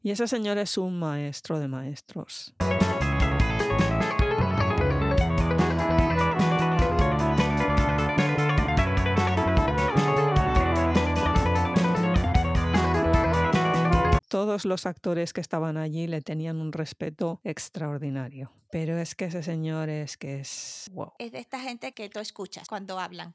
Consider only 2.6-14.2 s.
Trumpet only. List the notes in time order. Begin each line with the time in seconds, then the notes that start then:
5.60 F#4
5.77 E4
6.16 B4
6.35 F#4
6.77 F4
7.19 E4
7.36 D4
9.18 F#4
9.37 E4
9.71 B4
9.91 G#4
10.32 F#4
10.72 E4
10.93 D4
12.76 F#4
12.96 E4
13.33 B4
13.53 F#4
13.89 F4